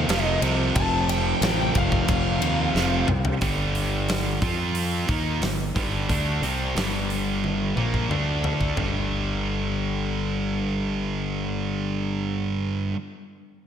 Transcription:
Already playing: distorted electric guitar F2 C3 F3, tonewheel organ F3 C4 G4, lead electric guitar F5
0.08 fingered electric bass F1, distorted electric guitar F2 C3 F3, snare, ride
0.23 lead electric guitar D#5
0.41 fingered electric bass C2, distorted electric guitar F2 C3 F3, ride
0.76 fingered electric bass F1, lead electric guitar A5, kick, ride
1.09 lead electric guitar G5, snare, ride
1.41 fingered electric bass A1, distorted electric guitar F2 C3 F3, snare, ride
1.75 fingered electric bass F1, lead electric guitar F5, kick, ride
1.92 kick
2.08 fingered electric bass F1, kick, ride
2.40 fingered electric bass D#2, distorted electric guitar F2 C3 F3, ride
2.74 fingered electric bass F1, distorted electric guitar F2 C3 F3, snare
3.08 fingered electric bass C2, mid tom
3.25 floor tom
3.41 fingered electric bass G1, distorted electric guitar G2 D3 G3, kick, open hi-hat
3.75 open hi-hat
4.09 snare, open hi-hat
4.42 fingered electric bass F2, distorted electric guitar F3 C4 F4, kick, open hi-hat
4.75 open hi-hat
5.08 fingered electric bass D#2, distorted electric guitar D#3 A#3 D#4, kick, open hi-hat
5.41 fingered electric bass G1, distorted electric guitar G2 D3, snare, open hi-hat
5.75 fingered electric bass G1, distorted electric guitar G2 D3 G3, kick, open hi-hat
6.09 fingered electric bass D2, distorted electric guitar D3 A3 D4, kick, open hi-hat
6.42 fingered electric bass C2, distorted electric guitar C3 G3 C4, open hi-hat
6.75 fingered electric bass G1, distorted electric guitar G2 D3 G3, snare, open hi-hat
7.10 open hi-hat
7.44 high tom
7.76 fingered electric bass A#1, distorted electric guitar A#2 F3 A#3, mid tom
7.94 kick
8.09 fingered electric bass D2, distorted electric guitar D3 A3 D4, mid tom
8.44 floor tom
8.61 kick
8.75 fingered electric bass G1, distorted electric guitar G2 D3 G3, kick, floor tom

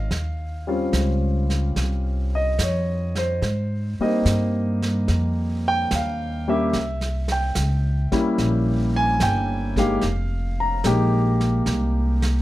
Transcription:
Already playing: grand piano D#5 F5
0.11 upright bass D#2, brush sweep, snare
0.67 grand piano G3 C4 C#4 F4
0.93 upright bass C#2, snare, hi-hat pedal
1.50 snare
1.76 upright bass C2, brush sweep, snare
2.35 grand piano D#5
2.58 upright bass F2, grand piano C#5, snare, hi-hat pedal
3.15 grand piano C5, snare
3.42 upright bass G#2, brush sweep, snare
3.99 grand piano G3 A#3 C4 D#4 D#5, muted upright bass stroke
4.25 upright bass G2, snare, hi-hat pedal
4.82 snare
5.08 upright bass F2, brush sweep, snare
5.68 grand piano G5
5.91 upright bass D#2, snare, hi-hat pedal
5.96 grand piano F5
6.48 grand piano G3 A#3 C#4 G4 E5
6.73 upright bass C2, brush sweep, snare
7.01 snare
7.28 grand piano G5, snare
7.55 upright bass C#2, snare, hi-hat pedal
8.12 grand piano G3 A#3 C#4 E4, muted upright bass stroke, kick, snare
8.38 upright bass A#1, brush sweep, snare
8.96 grand piano G#5
9.20 upright bass G1, grand piano G5, snare, hi-hat pedal
9.76 grand piano G#3 A#3 D#4 G4 F5, kick, snare
10.01 upright bass F1, brush sweep, snare
10.60 grand piano A#5
10.84 upright bass A#1, grand piano G#3 A#3 D#4 G4, snare, hi-hat pedal
11.41 snare
11.66 upright bass C2, brush sweep, snare
12.22 snare

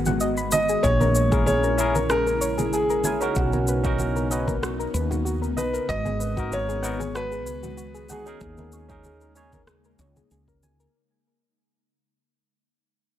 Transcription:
Already playing: fretless electric bass G#1, ambient pad D#3 G#3 B3 F#4
0.06 synth arpeggio sound F#5, high conga, low conga, cabasa
0.20 synth arpeggio sound D#5, cabasa
0.37 synth arpeggio sound B5, cabasa
0.52 grand piano D#5, synth arpeggio sound D#5, high conga, cabasa
0.69 synth arpeggio sound G#4, cabasa
0.83 fretless electric bass A#1, ambient pad C#3 C#4 E4, synth arpeggio sound G#4, grand piano C#5, kick, cabasa
1.01 synth arpeggio sound A#4, high conga, cabasa
1.15 synth arpeggio sound C#5, cabasa
1.32 tine electric piano C#4 E4 G#4 A#4, synth arpeggio sound G#4, kick, cabasa
1.46 synth arpeggio sound G#4, grand piano C#5, high conga, cabasa
1.64 synth arpeggio sound A#4, cabasa
1.77 tine electric piano C#4 E4 G#4 A#4, synth arpeggio sound G#5, cabasa
1.95 synth arpeggio sound A#4, high conga, cabasa
2.10 synth arpeggio sound G#4, grand piano A#4, cross-stick, cabasa
2.27 synth arpeggio sound A#4, cabasa
2.41 synth arpeggio sound C#5, cabasa
2.58 synth arpeggio sound G#4, high conga, low conga, cabasa
2.73 synth arpeggio sound G#4, grand piano G#4, cabasa
2.90 synth arpeggio sound A#4, cabasa
3.04 tine electric piano C#4 E4 G#4 A#4, synth arpeggio sound G#5, high conga, cabasa
3.21 tine electric piano C#4 D#4 F#4 A#4, synth arpeggio sound A#4, cabasa
3.35 fretless electric bass B1, ambient pad B3 D#4, synth arpeggio sound F#4, grand piano F#4, kick, cabasa
3.53 synth arpeggio sound A#4, high conga, cabasa
3.68 synth arpeggio sound B4, cabasa
3.83 tine electric piano C#4 D#4 F#4 A#4, synth arpeggio sound F#4, kick, cabasa
3.98 synth arpeggio sound F#4, high conga, cabasa
4.16 synth arpeggio sound A#4, cabasa
4.30 tine electric piano C#4 D#4 F#4 B4, synth arpeggio sound D#5, cabasa
4.47 synth arpeggio sound A#4, kick, high conga, cabasa
4.63 synth arpeggio sound F#4, cross-stick, cabasa
4.79 synth arpeggio sound A#4, cabasa
4.94 fretless electric bass D#2, synth arpeggio sound B4, cabasa
5.11 synth arpeggio sound F#4, high conga, low conga, cabasa
5.25 synth arpeggio sound F#4, cabasa
5.42 synth arpeggio sound A#4, cabasa
5.57 fretless electric bass B1, grand piano B4, synth arpeggio sound D#5, high conga, cabasa
5.73 synth arpeggio sound A#4, cabasa
5.88 fretless electric bass G#1, ambient pad D#3 G#3 F#4, synth arpeggio sound F#4, grand piano D#5, kick, cabasa
6.05 synth arpeggio sound G#4, high conga, cabasa
6.20 synth arpeggio sound B4, cabasa
6.37 tine electric piano B3 D#4 F#4 A#4, synth arpeggio sound F#4, kick, cabasa
6.52 synth arpeggio sound F#4, grand piano C#5, high conga, cabasa
6.69 synth arpeggio sound G#4, cabasa
6.83 tine electric piano B3 D#4 F#4 A#4, synth arpeggio sound F#5, cabasa
7.00 synth arpeggio sound G#4, high conga, cabasa
7.15 synth arpeggio sound F#4, grand piano B4, cross-stick, cabasa
7.32 synth arpeggio sound G#4, cabasa
7.46 fretless electric bass C#2, synth arpeggio sound B4, cabasa
7.63 synth arpeggio sound F#4, high conga, low conga, cabasa
7.77 synth arpeggio sound F#4, cabasa
7.94 synth arpeggio sound G#4, cabasa
8.09 tine electric piano B3 D#4 F#4 G#4, grand piano G#4, synth arpeggio sound F#5, high conga, cabasa
8.26 tine electric piano C#4 D#4 G#4 A#4, synth arpeggio sound G#4, cabasa
8.41 fretless electric bass D#2, ambient pad C#3 A#3 D#4, synth arpeggio sound G#4, kick, cabasa
8.57 synth arpeggio sound A#4, high conga, cabasa
8.72 synth arpeggio sound C#5, cabasa
8.89 tine electric piano C#4 D#4 G#4 A#4, synth arpeggio sound G#4, kick, cabasa
9.04 synth arpeggio sound G#4, high conga, cabasa
9.21 synth arpeggio sound A#4, cabasa
9.35 tine electric piano C#4 D#4 G#4 C#5, synth arpeggio sound G#5, cabasa
9.53 synth arpeggio sound A#4, kick, high conga, cabasa
9.67 synth arpeggio sound G#4, cross-stick, cabasa
9.84 synth arpeggio sound A#4, cabasa
9.99 fretless electric bass C#2, synth arpeggio sound C#5, cabasa
10.16 synth arpeggio sound G#4, high conga, low conga, cabasa
10.31 fretless electric bass C#2, synth arpeggio sound G#4, cabasa
10.48 synth arpeggio sound A#4, kick, cabasa
10.63 synth arpeggio sound G#5, high conga, cabasa
10.80 synth arpeggio sound A#4, cabasa

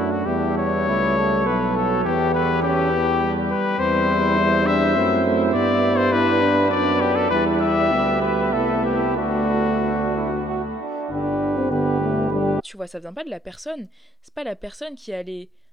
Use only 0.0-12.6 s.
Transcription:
Already playing: bass trombone F#2, trombone A3, french horn D4, flugelhorn D4, trumpet E4
0.12 trumpet F#4
0.26 bass trombone E2, trombone G3, french horn B3, flugelhorn E4, trumpet G4
0.58 trumpet C#5
0.88 bass trombone C#2, french horn A3, flugelhorn E4
1.17 flugelhorn A4
1.46 bass trombone B1, trombone F#3, french horn B3, trumpet B4
1.77 trumpet A4
2.04 bass trombone E2, trombone E3, french horn B3, trumpet G4, flugelhorn G4
2.34 trumpet B4
2.63 french horn C#4, trumpet G4
2.92 french horn B3
3.21 trombone G3
3.51 trumpet B4
3.78 bass trombone E2, trombone G3, french horn C4, flugelhorn E4, trumpet C5
4.37 french horn E4
4.66 french horn D4, trumpet E5
4.95 bass trombone F#2, trombone A3, french horn C4, flugelhorn E4
5.25 trombone A3
5.54 bass trombone G2, trombone B3, french horn B3, trumpet D5
5.98 trumpet C5
6.12 trombone B3, flugelhorn D4, french horn E4, trumpet B4
6.42 french horn D4
6.71 bass trombone F#2, french horn D4, trumpet D5
7.01 trumpet G4
7.16 trumpet A4
7.31 bass trombone E2, trombone G3, french horn E4, flugelhorn G4, trumpet B4
7.61 trumpet E5
7.91 bass trombone D2, trombone G3, french horn B3
8.22 french horn B3, trumpet B4
8.53 bass trombone C2, trombone A3, flugelhorn E4, trumpet A4
8.85 trumpet G4
9.17 bass trombone D2, french horn A3, trombone A3, flugelhorn D4, trumpet F#4
9.84 flugelhorn D4
10.16 flugelhorn E4
10.48 flugelhorn F#4
10.80 flugelhorn D4
11.10 bass trombone G1, trombone D3, french horn D4, flugelhorn G4, trumpet B4
11.57 french horn C4
11.71 trombone D3, french horn B3, flugelhorn G4, trumpet B4
12.01 french horn A3
12.30 trombone D3, french horn G3, flugelhorn G4, trumpet B4

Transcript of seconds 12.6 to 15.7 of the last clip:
tu vois, ça vient pas de la personne. C'est pas la personne qui allait